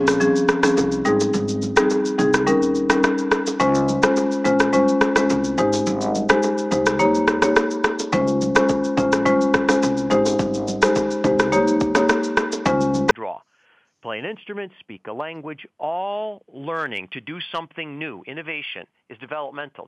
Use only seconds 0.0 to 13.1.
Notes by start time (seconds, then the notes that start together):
Already playing: A#1
0.07 cross-stick, shaker
0.20 F3 C4 C#4 G#4, low conga, shaker
0.36 shaker
0.48 cross-stick, shaker
0.63 F3 C4 C#4 G#4, cross-stick, low bongo, shaker
0.77 C2, high bongo, shaker
0.92 shaker
1.05 G#1 G3 C4 D#4 G#4, high bongo, shaker
1.20 high bongo, shaker
1.34 G#1, low conga, shaker
1.48 shaker
1.62 low conga, shaker
1.76 G3 C4 D#4 G#4, cross-stick, low bongo, shaker
1.90 high bongo, shaker
2.05 shaker
2.18 C2 G3 C4 D#4 G#4, low bongo, shaker
2.34 cross-stick, shaker
2.47 D#2 G3 C#4 D#4 A#4, low conga, shaker
2.62 shaker
2.75 shaker
2.90 G3 C#4 D#4 A#4, cross-stick, low bongo, shaker
3.04 cross-stick, high bongo, shaker
3.18 shaker
3.31 cross-stick, high bongo, shaker
3.47 high bongo, shaker
3.60 C#2 G#3 C#4 F4 C5, low conga, shaker
3.75 shaker
3.88 low conga, shaker
4.03 G#3 C#4 F4 C5, cross-stick, low bongo, shaker
4.16 high bongo, shaker
4.32 shaker
4.45 A#1 G#3 C#4 F4 C5, low bongo, shaker
4.60 cross-stick, shaker
4.73 G#3 C#4 F4 C5, low conga, shaker
4.88 shaker
5.01 cross-stick, shaker
5.16 G#3 C#4 F4 C5, cross-stick, low bongo, shaker
5.30 C2, high bongo, shaker
5.44 shaker
5.58 G#1 G#3 D#4 G4 C5, high bongo, shaker
5.73 high bongo, shaker
5.86 G#1, low conga, shaker
6.01 shaker
6.15 low conga, shaker
6.29 G#3 D#4 G4 C5, cross-stick, low bongo, shaker
6.43 high bongo, shaker
6.58 shaker
6.71 C2 G#3 D#4 G4 C5, low bongo, shaker
6.86 cross-stick, shaker
6.99 D#2 A#3 D#4 G4 C#5, low conga, shaker
7.15 shaker
7.27 cross-stick, shaker
7.42 A#3 D#4 G4 C#5, cross-stick, low bongo, shaker
7.56 cross-stick, high bongo, shaker
7.71 shaker
7.84 cross-stick, high bongo, shaker
7.99 high bongo, shaker
8.12 C#2 G#3 C#4 F4 C5, kick, low conga, shaker
8.27 shaker
8.41 low conga, shaker
8.55 G#3 C#4 F4 C5, cross-stick, low bongo, shaker
8.69 kick, high bongo, shaker
8.84 shaker
8.97 A#1 G#3 C#4 F4 C5, kick, low bongo, shaker
9.12 cross-stick, shaker
9.25 G#3 C#4 F4 C5, kick, low conga, shaker
9.41 shaker
9.54 kick, cross-stick, shaker
9.69 G#3 C#4 F4 C5, cross-stick, low bongo, shaker
9.83 C2, high bongo, shaker
9.97 shaker
10.10 G#1 G#3 D#4 G4 C5, high bongo, shaker
10.26 high bongo, shaker
10.39 G#1, kick, low conga, shaker
10.54 shaker
10.68 low conga, shaker
10.82 G#3 D#4 G4 C5, cross-stick, low bongo, shaker
10.95 kick, high bongo, shaker
11.11 shaker
11.24 C2 G#3 D#4 G4 C5, kick, low bongo, shaker
11.39 cross-stick, shaker
11.52 D#2 A#3 D#4 G4 C#5, low conga, shaker
11.68 shaker
11.80 kick, shaker
11.95 A#3 D#4 G4 C#5, cross-stick, low bongo, shaker
12.09 cross-stick, high bongo, shaker
12.24 shaker
12.37 cross-stick, high bongo, shaker
12.52 high bongo, shaker
12.65 C#2 G#3 C#4 F4 C5, kick, low conga, shaker
12.81 shaker
12.94 low conga, shaker